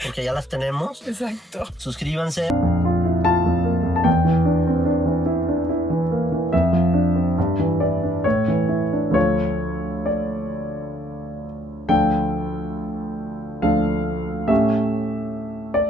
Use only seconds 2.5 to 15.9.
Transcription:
2.50 4.02 A#1 soft
2.50 2.63 F2 soft
2.50 4.08 C4 soft
2.50 4.08 D4 soft
2.50 3.25 F5 medium
2.63 2.96 F2 soft
2.85 3.17 F4 soft
3.05 3.26 E4 soft
3.25 3.58 F4 soft
3.25 3.94 A5 medium
3.46 3.78 F2 soft
3.65 3.98 A#3 soft
3.83 4.05 F2 soft
3.96 4.04 A5 soft
4.04 6.47 E2 soft
4.04 5.67 G5 medium
4.25 4.58 E3 soft
4.45 4.78 D4 soft
4.67 4.87 C4 soft
4.85 5.19 D4 soft
5.06 5.39 E3 soft
5.26 5.59 E4 soft
5.48 5.69 D4 soft
5.69 6.02 E4 soft
5.90 6.23 E3 soft
6.11 6.44 A#3 soft
6.32 6.53 E3 soft
6.53 7.35 F2 soft
6.53 7.80 E5 medium
6.73 7.07 F3 soft
6.94 7.28 D4 soft
7.15 7.37 C4 soft
7.38 8.23 G2 soft
7.59 7.94 E3 soft
7.80 8.16 E4 soft
7.80 8.25 D5 soft
8.03 8.25 D4 soft
8.24 9.13 A2 soft
8.24 9.13 C#5 soft
8.48 8.84 E3 soft
8.68 9.06 E4 soft
8.93 9.15 D4 soft
9.10 11.84 D2 soft
9.10 11.84 F3 soft
9.10 11.85 F4 soft
9.10 11.86 A4 soft
9.10 10.07 C#5 medium
10.06 11.44 D5 soft
11.89 13.60 D2 soft
11.89 13.60 F3 soft
11.89 13.60 D4 soft
11.89 13.60 A4 soft
11.89 13.64 G5 medium
13.62 14.46 D2 soft
13.62 14.47 F3 soft
13.62 14.47 D4 soft
13.62 14.47 A4 soft
13.62 14.49 F5 soft
14.47 15.90 A2 soft
14.47 15.90 A3 soft
14.47 15.90 C#4 soft
14.47 15.90 G4 soft
14.47 15.75 E5 medium
15.74 15.90 D5 medium

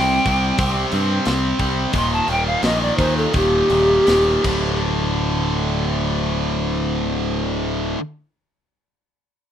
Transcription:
0.00 0.18 C2 medium
0.00 0.25 C3 medium
0.00 0.27 G3 medium
0.00 0.26 C4 medium
0.00 0.89 G5 loud
0.26 0.51 C2 medium
0.26 0.57 C3 medium
0.26 0.58 G3 medium
0.26 0.58 C4 medium
0.26 kick medium
0.26 open hi-hat medium
0.58 0.84 C2 medium
0.58 0.91 C3 medium
0.58 0.92 G3 medium
0.58 0.93 C4 loud
0.58 kick loud
0.58 open hi-hat medium
0.92 1.18 G2 medium
0.92 1.24 C3 medium
0.92 1.25 G3 medium
0.92 1.26 C4 medium
0.92 open hi-hat soft
1.25 1.52 C2 medium
1.25 1.58 C3 medium
1.25 1.58 G3 medium
1.25 1.59 C4 medium
1.25 snare medium
1.25 open hi-hat medium
1.59 1.85 C2 medium
1.59 1.91 C3 medium
1.59 1.91 G3 medium
1.59 1.92 C4 medium
1.59 kick medium
1.59 open hi-hat soft
1.93 2.20 D#1 medium
1.93 2.26 D#2 medium
1.93 2.26 A#2 medium
1.93 2.27 D#3 loud
1.93 2.11 C6 medium
1.93 kick loud
1.93 open hi-hat medium
2.13 2.32 A5 medium
2.27 2.55 D#1 medium
2.27 2.62 D#2 medium
2.27 2.62 A#2 medium
2.27 2.63 D#3 medium
2.27 2.45 G5 medium
2.27 open hi-hat soft
2.47 2.65 F5 medium
2.63 2.90 A#1 medium
2.63 2.98 D#2 medium
2.63 2.98 A#2 medium
2.63 2.99 D#3 medium
2.63 2.83 D#5 medium
2.63 snare loud
2.63 open hi-hat medium
2.82 2.97 D5 medium
2.97 3.25 D#2 medium
2.97 3.32 D#2 medium
2.97 3.33 A#2 medium
2.97 3.33 D#3 medium
2.97 3.18 C5 medium
2.97 kick medium
2.97 open hi-hat soft
3.17 3.38 A4 medium
3.33 3.62 D#1 medium
3.33 3.69 D#2 medium
3.33 3.69 A#2 loud
3.33 3.70 D#3 loud
3.33 4.80 G4 loud
3.33 kick medium
3.33 open hi-hat medium
3.70 3.98 D#1 medium
3.70 4.04 D#2 medium
3.70 4.05 A#2 medium
3.70 4.06 D#3 medium
3.70 open hi-hat soft
4.06 4.36 D#1 medium
4.06 4.42 D#2 medium
4.06 4.44 A#2 medium
4.06 4.45 D#3 medium
4.06 snare medium
4.06 open hi-hat medium
4.43 7.94 D1 medium
4.43 7.96 D2 medium
4.43 7.99 A2 medium
4.43 8.00 D3 medium
4.43 kick loud
4.43 crash medium

